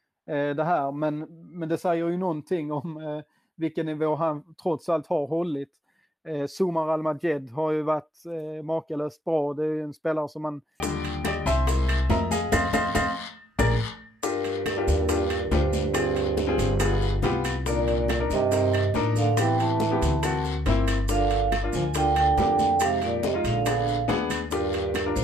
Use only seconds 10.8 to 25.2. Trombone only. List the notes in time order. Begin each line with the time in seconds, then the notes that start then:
14.25 G2
15.52 G2
17.67 A#2
18.32 C3
19.18 D3
19.40 E3
19.60 E3
21.11 D3
21.75 F3
21.97 D3
22.18 D3
22.82 C3
23.03 A#2
23.25 C3
23.47 D3
24.52 G2
25.17 G#2